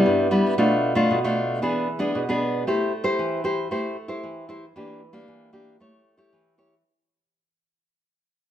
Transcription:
Already playing: G3 B3 E4
0.06 G2
0.31 G3 B3 E4
0.58 B2 A3 D4 F4
0.95 A3 D4 F4
1.11 B2
1.24 A3 D4 F4
1.62 E3 B3 D4 G#4
1.99 B3 D4 G#4
2.15 B2
2.29 B3 D4 G#4
2.67 A3 E4 G4 C5
3.04 E4 G4 C5
3.19 E3
3.44 E4 G4 C5
3.71 A3 E4 G4 C5
4.08 E4 G4 C5
4.23 E3
4.49 E4 G4 C5
4.76 E3 A#3 D4 G4
5.13 A#3 D4 G4
5.28 E3
5.53 A#3 D4 G4
5.80 A3 E4 G4 C#5
6.17 E4 G4 C#5
6.33 E3
6.58 E4 G4 C#5

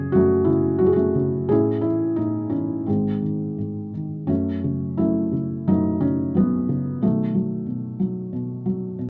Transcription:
Already playing: F#2 C#3 F#3 A3 C#4 G#4
0.12 F#2 A3 C#4 F#4
0.44 C#3 E4
0.79 F#2 F#4
0.86 G#4
0.93 A3 C#4 F#4
1.15 C#3
1.49 A2 C#4 E4 G#4
1.81 E3 E4
2.16 A2 D#4
2.50 E3 C#4
2.87 G#2 D#3 G#3 C4
3.22 D#3
3.58 G#2
3.94 D#3
4.27 F#2 F#3 A3 C#4
4.64 C#3
4.97 F#3 A3 C#4 E4
5.32 C#3
5.67 F#2 F#3 A3 D#4
6.00 C#3 C#4
6.35 F#3 B3
6.69 C#3
7.02 B2 D#3 F#3 A3
7.34 F#3
7.66 B2
8.00 F#3
8.33 B2
8.66 F#3
8.99 B2

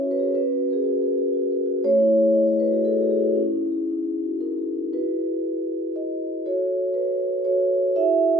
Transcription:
Already playing: C#4 C#5
0.03 F#4
0.11 B4
0.19 F#4 G#4
0.23 A#4
0.35 C#4 B4
0.52 F#4
0.70 G#4 A#4
0.85 F#4
1.02 A#4
1.18 G#4
1.34 F#4
1.51 A#4
1.66 F#4
1.84 A3 C#5
1.99 E4
2.17 G#4
2.34 E4 D#5
2.47 G#4 C#5
2.60 B4
2.68 F#4
2.73 G#4
2.85 E4 A4
2.97 F#4
3.02 G#4
3.10 G#4
3.19 E4
3.23 F#4
3.35 C#4 E4
3.54 D#4
3.72 G#4
3.90 D#4
4.07 G#4
4.23 F#4
4.41 D#4 A#4
4.58 G#4
4.75 D#4
4.93 E4 F#4 G#4 B4
5.96 D#5
6.46 F#4 A4 C#5
6.94 B4
7.45 F#4 A4 C#5
7.96 E4 F#4 G#4 E5

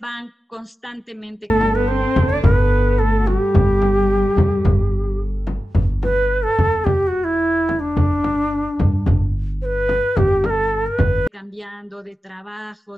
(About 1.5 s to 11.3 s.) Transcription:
Already playing: G1 A3 A4 C5 D5 E5
1.56 A4
1.61 A4, tombak tek, frame drum
1.72 B3 A4 B4
1.88 C4 C5
2.16 G1, frame drum, tombak dum
2.29 D4 D5
2.37 C5
2.43 G1 B3 A#4 B4, frame drum, tombak dum
2.54 B4
2.86 tombak ka
2.99 A3 A4
3.20 F#4
3.27 G3 F#4 G4, tombak tek, frame drum
3.38 G4
3.54 G1, frame drum, tombak dum
3.69 tombak ka
3.82 tombak tek, frame drum
4.36 G2, tombak dum, frame drum
4.52 tombak ka
4.65 G1, tombak dum, frame drum
5.06 tombak ka
5.47 tombak tek, frame drum
5.75 G1, frame drum, tombak dum
6.03 B4, tombak tek, frame drum
6.31 tombak ka
6.43 A4
6.59 G1, frame drum, tombak dum
6.72 tombak ka
6.84 E1 G4, tombak dum, frame drum
7.07 F#4
7.24 E4
7.69 tombak tek, frame drum
7.80 D4
7.97 G1, frame drum, tombak dum
8.24 tombak tek, frame drum
8.52 tombak ka
8.79 G2, frame drum, tombak dum
8.94 tombak ka
9.06 G1, frame drum, tombak dum
9.62 B4 C5
9.89 tombak tek, frame drum
10.17 G1 G4, frame drum, tombak dum
10.44 A#4, tombak tek, frame drum
10.50 A4
10.72 tombak ka
10.87 B4
10.99 G1, frame drum, tombak dum
11.13 tombak ka

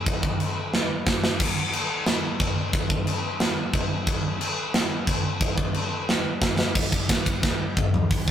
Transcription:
0.06 kick, china
0.23 kick
0.40 china
0.74 snare
1.07 kick, snare
1.24 snare
1.40 kick, china, crash
1.73 china
2.06 snare, china
2.40 kick, china
2.73 kick, china
2.90 kick
3.07 china
3.40 snare, china
3.74 kick, china
4.07 kick, china
4.41 china
4.74 snare, china
5.07 kick, china
5.41 kick, china
5.58 kick
5.74 china
6.09 snare
6.42 kick, snare
6.59 snare
6.75 kick, crash
6.92 kick, ride
7.09 kick, snare, ride
7.26 kick, ride
7.43 kick, snare
7.77 kick, mid tom
7.94 floor tom
8.11 kick, open hi-hat

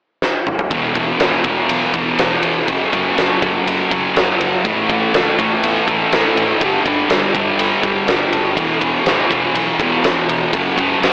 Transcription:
0.22 snare
0.47 mid tom
0.59 floor tom
0.70 E1 E2 B2 E3, kick, ride
0.95 E1 E3, kick, ride
0.99 B2
1.19 G#1 E2 B2 E3, snare, ride
1.44 E1 B2 E3, kick, ride
1.69 B1, ride
1.94 E1 B2 E3, kick, ride
2.18 E1 E2 B2 E3, snare, ride
2.43 E1, ride
2.67 F#1 F#2 C#3 F#3, kick, ride
2.92 F#1 C#3 F#3, kick, ride
3.16 F#1 F#2 C#3 F#3, snare, ride
3.41 F#1 C#3 F#3, kick, ride
3.66 F#1, ride
3.90 F#1 C#3 F#3, kick, ride
4.15 F#1 F#2 C#3 F#3, snare, ride
4.40 F#1, ride
4.64 A1 A2 E3 A3, kick, ride
4.89 A1 E3 A3, kick, ride
5.14 C#2 A2 E3 A3, snare, ride
5.38 A1 E3 A3, kick, ride
5.63 E2, ride
5.87 A1 E3 A3, kick, ride
6.12 A1 A2 E3 A3, snare, ride
6.36 A1, ride
6.61 G1 G2 D3 G3, kick, ride
6.85 G1 D3 G3, kick, ride
7.10 G1 G2 D3 G3, snare, ride
7.34 G1 D3 G3, kick, ride
7.58 G1, ride
7.83 G1 D3 G3, kick, ride
8.07 G1 G2 D3 G3, snare, ride
8.32 F#1, ride
8.56 E1 E2 B2 E3, kick, ride
8.80 E1 B2 E3, kick, ride
9.05 G#1 E2 B2 E3, snare, ride
9.29 E1 B2 E3, kick, ride
9.55 B1, ride
9.79 E1 B2 E3, kick, ride
10.03 E1 E2 B2 E3, snare, ride
10.29 E1, ride
10.53 F#1 F#2 C#3 F#3, kick, ride
10.76 F#1 C#3 F#3, kick, ride
11.01 F#1 F#2 C#3 F#3, snare, ride

